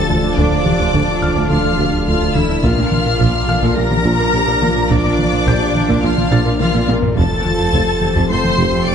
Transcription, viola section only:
Already playing: A4
0.37 D4
1.50 F4
2.08 F4
2.36 E4
2.64 F4
3.77 A#4
4.91 D4
6.04 F4
6.60 F4
7.17 A4
8.30 C5
8.87 D5

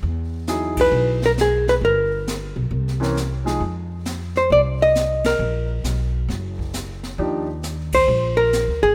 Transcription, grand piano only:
0.48 F#3 D#4 E4 G#4
3.00 E3 C4 C#4 A#4
3.44 F3 G#3 D#4 G#4
7.18 F3 D4 D#4 G4

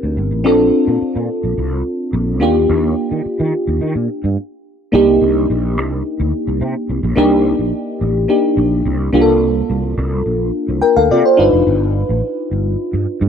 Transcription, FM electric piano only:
Already playing: C4 D#4 G4 A#4
0.44 C4 D4 F4 A4
2.40 A#3 D4 F4 G4
4.92 A#3 D4 D#4 G4
7.16 A#3 D4 D#4 G4
8.28 A#3 D4 D#4 G4
9.13 A#3 D4 F4 G4
9.21 A4
10.82 A#4 G5
10.96 A4 F5
11.11 F4 D5
11.25 C5
11.37 D4 D#4 F4 B4

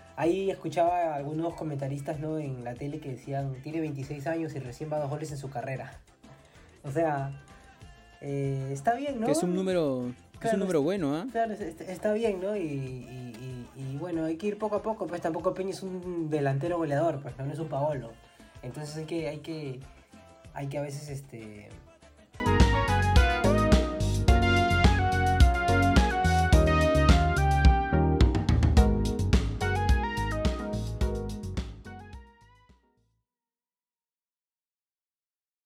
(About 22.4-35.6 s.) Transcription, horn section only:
22.46 G#3 G#4
22.74 C#4 C#5
22.88 B3 B4
23.16 B3 B4

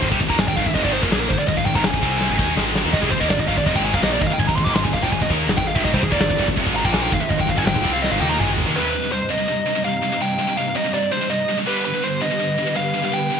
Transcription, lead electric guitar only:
0.30 A#5
0.39 G#5
0.48 G5
0.57 F5
0.66 E5
0.74 D#5
0.84 D5
0.93 C5
1.03 A#4
1.12 G#4
1.20 A#4
1.29 C5
1.39 D5
1.48 D#5
1.57 F5
1.66 G5
1.75 A#5
1.84 G#5
2.93 D#5
3.01 G#4
3.11 C5
3.20 D#5
3.29 D5
3.40 D#5
3.48 F5
3.58 D5
3.67 D#5
3.75 G5
3.85 G#5
3.95 F5
4.03 D#5
4.13 D5
4.22 D#5
4.27 F5
4.33 G5
4.39 G#5
4.47 A#5
4.56 C6
4.65 D6
4.75 C6
4.83 G#5
4.93 F5
5.03 G5
5.12 G#5
5.22 D#5
5.57 G5
5.67 F5
5.75 E5
5.84 D#5
5.94 C5
6.03 G#4
6.12 D5
6.76 A#5
6.85 G5
6.93 G#5
7.03 G5
7.12 F5
7.21 E5
7.31 D#5
7.40 G5
7.49 F5
7.58 G#5
7.66 G5
7.93 F5
8.02 D#5
8.11 F5
8.21 G5
8.29 A#5
8.38 G#5
8.76 B4
9.12 C5
9.30 D#5
9.85 F5
10.22 G5
10.57 F5
10.76 D#5
10.94 D5
11.11 C5
11.30 D#5
11.67 B4
11.85 B4
12.04 C5
12.22 D#5
12.76 F5
13.05 F5
13.14 G5

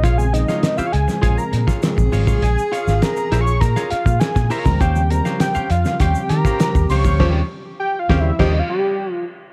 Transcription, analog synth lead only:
0.04 F5
0.18 G#5
0.33 D#5
0.77 F5
0.92 G#5
1.22 G#5
1.38 A#5
2.42 G#5
2.72 F5
3.02 A#5
3.41 C#6
3.61 A#5
3.91 F5
4.20 G#5
4.51 A#5
4.81 G5
5.10 A#5
5.41 G5
5.71 F5
6.00 G5
6.30 A#5
6.90 C#6
7.79 G5
7.99 F5
8.20 E5
8.40 D#5
8.59 F5
8.70 G4
9.13 F4

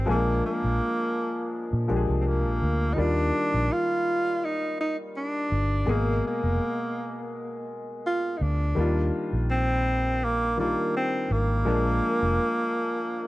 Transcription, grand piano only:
0.06 F3 G#3 A#3 C4 G#4
0.15 D4
1.88 F3 G#3 A#3 D4 G4
1.96 G#4
2.96 D#3 G3 A#3 F4 D5
5.86 B2 G#3 A#3 G#4
8.75 D#3 G3 A#3 D4 F4
10.57 D#3 G3 A#3 D4 F4
11.65 F3 G#3 A#3 D4 G#4

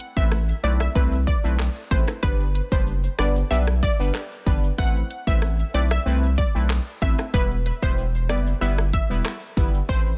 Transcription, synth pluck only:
0.17 E5
0.64 D5
0.80 E5
0.95 B4
1.27 D5
1.91 C5
2.23 B4
2.72 C5
3.19 D5
3.51 E5
3.83 D5
4.78 F#5
5.27 E5
5.74 D5
5.91 E5
6.38 D5
7.02 E5
7.34 B4
7.83 C5
8.29 D5
8.61 E5
8.93 E5
9.89 C5

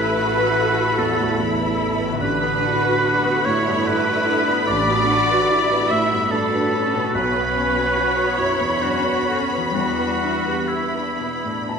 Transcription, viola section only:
Already playing: E4 A4
2.22 D3 A3
2.44 B3
2.63 D4
2.84 F#4
3.04 D4
3.25 B3
3.46 A3
3.68 B3
3.86 D4
4.08 F#4
4.28 D4
4.48 B3
4.68 A3
4.89 B3
5.10 D4
5.30 F#4
5.51 D4
5.71 B3
5.91 A3
6.10 B3
6.32 D4
6.52 F#4
6.73 D4
6.94 B3
7.15 F#3 C#5
7.35 B3
7.56 C#4
7.78 F#4
7.97 C#4
8.18 B3
8.40 F#3
8.60 B3
8.84 C#4
9.06 F#4
9.28 C#4
9.51 B3
9.76 B3 D4
10.00 D4
10.24 E4
10.47 G4
10.71 E4
10.95 D4
11.21 B3
11.47 D4
11.72 E4

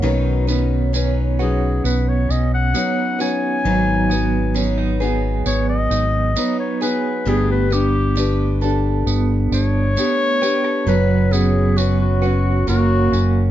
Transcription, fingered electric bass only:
0.03 B1
1.84 B1
2.29 B1
3.65 G#1
5.45 G#1
5.90 G#1
7.26 G1
9.06 G1
9.51 G1
10.86 F#1
12.67 F#1
13.12 F#1

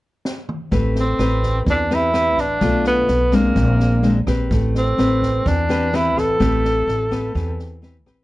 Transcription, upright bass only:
0.72 A1
1.19 A1
1.67 E2
2.37 A1
2.61 B1
3.08 B1
3.56 A#1
4.27 A#1
4.51 A1
4.98 A1
5.46 E2
6.17 A1
6.40 A1
6.87 A1
7.35 E2
8.06 A1

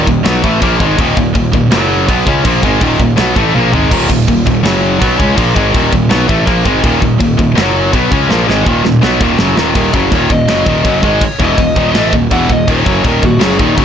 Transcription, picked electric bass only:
0.07 D#1
0.26 B1
0.44 A1
0.62 A#1
0.80 G#1
0.98 D#1
1.17 D#1
1.35 D#1
1.54 D#1
1.72 F#1
2.08 B1
2.27 C#2
2.45 A#1
2.64 G#1
2.81 D#1
2.99 D#1
3.18 B1
3.36 A1
3.55 A#1
3.72 G#1
3.91 D#1
4.10 D#1
4.28 D#1
4.47 D#1
4.64 F#1
5.02 B1
5.19 C#2
5.38 A#1
5.56 G#1
5.74 D#1
5.93 D#1
6.11 B1
6.29 A1
6.47 A#1
6.66 G#1
6.84 D#1
7.02 D#1
7.20 D#1
7.39 D#1
7.57 F#1
7.93 B1
8.12 C#2
8.30 A#1
8.48 G#1
8.66 D#1
8.84 D#1
9.03 B1
9.21 D#1
9.39 F#1
9.57 D#1
9.76 D#1
9.94 F#1
10.12 D#1
10.30 D#1
10.49 F#1
10.66 D#1
10.85 F#1
11.03 G#1
11.40 E1
11.58 D#1
11.76 D#1
11.95 A1
12.12 D#1
12.31 E1
12.50 D#1
12.68 D#1
12.86 F#1
13.04 D#1
13.23 D#1
13.41 F#1
13.60 D#1
13.78 F#1

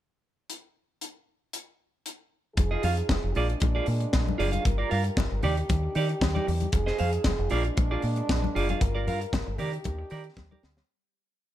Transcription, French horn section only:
2.56 F3 D#4 G#4
3.34 G#3 A#3 D4
4.65 G3 F4 A#4
5.43 D#3 D4 G4
6.72 F3 D#4 G#4
7.51 G#3 A#3 D4
8.80 G3 F4 A#4
9.58 D#3 D4 G4

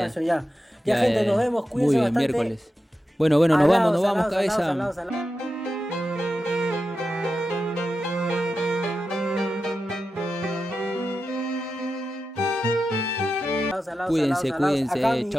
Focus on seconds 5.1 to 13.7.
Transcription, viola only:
Already playing: B3
5.40 C4
5.92 F3
6.45 F3
6.98 E3
7.49 F3
8.03 F3
8.56 F3
9.09 G3
9.63 G3
10.16 F3
10.71 G3
11.25 C4
12.37 G4
12.64 A#4
12.91 A4
13.18 G4
13.44 D4

